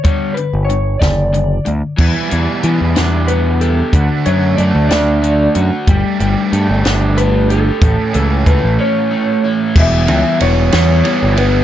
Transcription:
<<
  \new Staff \with { instrumentName = "Clean electric guitar" } { \time 6/8 \key e \dorian \tempo 4. = 62 cis''8 b'8 cis''8 d''4 r8 | r2 b'8 a'8~ | a'8 cis''8 d''8 d''4 r8 | r2 b'8 a'8~ |
a'8 a'8 b'8 cis''4 r8 | e''4 cis''4. b'8 | }
  \new Staff \with { instrumentName = "Overdriven electric guitar" } { \time 6/8 \key e \dorian r2. | <e, b, e g b e'>2. | <d a d' fis'>2. | <g a d' g'>2. |
<a, e a cis' a'>2. | e,8 e8 b8 e8 g8 b8 | }
  \new Staff \with { instrumentName = "Overdriven electric guitar" } { \clef bass \time 6/8 \key e \dorian <g, d g>8 <g, d>8 <g, d>8 <g, d>8 <g, d>8 <g, d>8 | e8 e8 b8 d'8 b8 g'8 | d8 fis8 a8 d'8 a8 fis'8 | g8 g8 a8 d'8 a8 g'8 |
a,8 e8 a8 cis'8 a8 e'8 | <e g b e'>4. <e g b e'>8 <e g b e'>8 <g b e'>8 | }
  \new Staff \with { instrumentName = "Picked electric bass" } { \clef bass \time 6/8 \key e \dorian r8. g,,8. fis,,4 d,16 r16 | e,16 r16 e,16 r16 e16 e,16 e,4. | d,16 r16 fis,8 fis,16 d,16 d,4 fis,16 r16 | g,,16 r16 g,,16 r16 g,16 g,,16 g,,4. |
a,,16 r16 cis,8 cis,16 a,,16 r4. | e,,8 cis,16 r16 e,,8 e,8 r16 g,,8. | }
  \new DrumStaff \with { instrumentName = "Drums" } \drummode { \time 6/8 <hh bd>8 hh8 hh8 <hh bd sn>8 hh8 hh8 | <cymc bd>8 hh8 hh8 <hh sn>8 hh8 hh8 | <hh bd>8 hh8 hh8 <hh sn>8 hh8 hh8 | <hh bd>8 hh8 hh8 <hh sn>8 hh8 hh8 |
<hh bd>8 hh8 <hh bd>8 r4. | <cymc bd>8 cymr8 cymr8 <cymr sn>8 cymr8 cymr8 | }
>>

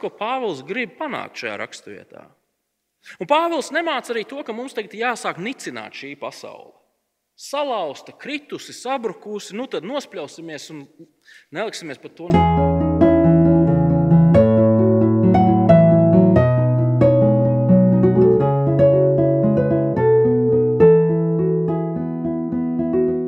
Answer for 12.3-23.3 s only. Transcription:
\new Staff \with { instrumentName = "Nylon-string guitar" } { \time 3/4 \key e \major \tempo 4 = 87 << { gis'4 e'4 r4 | cis''4. fis''8 e''4 | dis''4 cis''4. fis'16 a'16 | gis'8 cis''4 b'8 a'4 |
a'4 gis'4. fis'8 | } \\ { \tuplet 3/2 { e,8 cis'8 dis'8 cis'8 e8 cis'8 cis8 cis'8 e8 } | \tuplet 3/2 { a,8 e'8 fis'8 e'8 fis8 e'8 e8 e'8 fis8 } | \tuplet 3/2 { b,8 dis'8 e'8 dis'8 gis8 dis'8 fis8 dis'8 gis8 } | \tuplet 3/2 { cis8 e'8 fis'8 e'8 gis8 e'8 b,8 b8 <b dis'>8 } |
\tuplet 3/2 { e8 e'8 fis'8 e'8 b8 e'8 b8 e'8 b8 } | } >> }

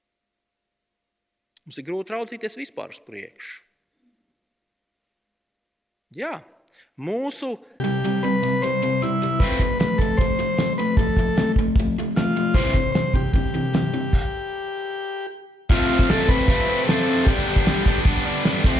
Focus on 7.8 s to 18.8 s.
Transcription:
<<
  \new Staff \with { instrumentName = "Transistor combo organ" } { \time 4/4 \key f \lydian \tempo 4 = 152 g'4 b'4 c''4 e'4 | b'4 b'8 a'8 c''4. b'8 | a'4. r4. f'4 | c''4 c''8 g'8 g'2~ |
g'2. r4 | f'4 a'8 b'4. a'4 | g'2 r2 | }
  \new Staff \with { instrumentName = "Overdriven electric guitar" } { \clef bass \time 4/4 \key f \lydian <c g>8 <c g>8 <c g>8 <c g>8 <c g>8 <c g>8 <c g>8 <c g>8 | <f a c'>8 <f a>8 <f a>8 <f a>8 <f a>8 <f a>8 <f a>8 <f a>8 | <f a>8 <f a>8 <f a>8 <f a>8 <f a>8 <f a>8 <f a>8 <f a>8 | <c e g>8 <c e>8 <c e>8 <c e>8 <c e>8 <c e>8 <c e>8 <c e>8 |
r1 | <f, c f a c'>8 <f a c'>8 <f, c f a c'>8 <f a c'>8 <c f a c'>8 <f a c'>8 <f, c f a c'>8 <f a c'>8 | <g, d g b d'>8 <g b d'>8 <g, d g b d'>8 <g b d'>8 <d g b d'>8 <g b d'>8 <g, d g b d'>8 <f, c f a c'>8 | }
  \new DrumStaff \with { instrumentName = "Drums" } \drummode { \time 4/4 r4 r4 r4 r4 | <hho bd>8 bd8 <hho sn>8 bd8 <hho bd>4 <hho sn>4 | <hho bd>8 bd8 <hho sn>8 bd8 <hho bd>4 <hho sn>4 | <hho bd>8 bd8 <hho sn>8 bd8 <hho bd>4 <hho sn>4 |
<cymc bd>4 r4 r4 r4 | <cymc bd>8. bd16 <hho sn>8 bd8 <hho bd>4 <hho sn>4 | <hho bd>8. bd16 <hho sn>8 bd8 <hho bd>4 <hho sn>8 <cymc bd>8 | }
>>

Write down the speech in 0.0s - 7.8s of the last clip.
Mums ir grūti raudzīties vispār uz priekšu. Jā, mūsu